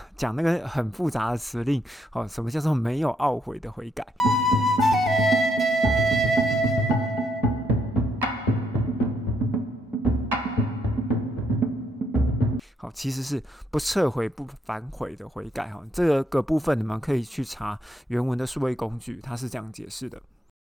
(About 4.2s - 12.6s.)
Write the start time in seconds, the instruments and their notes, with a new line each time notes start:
Already playing: dizi B5
4.26 taiko low-mid, taiko high, high woodblock
4.39 taiko high
4.52 taiko low-mid, taiko high
4.65 taiko high
4.78 dizi A5, taiko low-mid, taiko high, high woodblock
4.92 dizi F#5, taiko low-mid
5.06 dizi E5, taiko low-mid, high woodblock
5.18 taiko low-mid, taiko high
5.32 taiko high, high woodblock
5.45 taiko high
5.57 dizi E5, taiko high
5.72 taiko high
5.83 taiko, taiko low-mid, taiko mid, taiko high, high woodblock
5.98 taiko low-mid, taiko mid, taiko high
6.11 taiko low-mid, taiko mid, taiko high
6.24 taiko low-mid, taiko mid, taiko high
6.37 taiko low-mid, taiko mid, taiko high, high woodblock
6.51 taiko low-mid, taiko mid, taiko high
6.64 taiko low-mid, taiko mid, taiko high
6.77 taiko low-mid, taiko mid, taiko high
6.90 taiko low-mid, taiko mid, taiko high, high woodblock
7.04 taiko high
7.17 taiko high, high woodblock
7.43 taiko, taiko low-mid, taiko mid, taiko high, high woodblock
7.70 taiko, taiko low-mid, taiko mid, taiko high
7.85 taiko high
7.96 taiko, taiko low-mid, taiko mid, taiko high
8.22 taiko rim, taiko high
8.47 taiko low-mid, taiko mid, taiko high
8.74 taiko, taiko low-mid, taiko mid
8.87 taiko high
9.00 taiko low-mid, taiko mid, taiko high
9.27 taiko, taiko low-mid, taiko mid
9.40 taiko low-mid, taiko mid, taiko high
9.54 taiko high
9.93 taiko high
10.05 taiko, taiko low-mid, taiko mid, taiko high
10.32 taiko rim, taiko high
10.45 taiko high
10.58 taiko low-mid, taiko mid, taiko high
10.84 taiko, taiko low-mid, taiko mid
10.98 taiko high
11.10 taiko low-mid, taiko mid, taiko high
11.37 taiko, taiko low-mid, taiko mid
11.50 taiko low-mid, taiko mid, taiko high
11.62 taiko high
12.01 taiko high
12.14 taiko, taiko low-mid, taiko mid, taiko high
12.27 taiko low-mid, taiko mid
12.41 taiko low-mid, taiko mid, taiko high
12.53 taiko high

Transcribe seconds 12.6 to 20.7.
好，其实是不撤回、不反悔的悔改哈。这个部分你们可以去查原文的数位工具，它是这样解释的。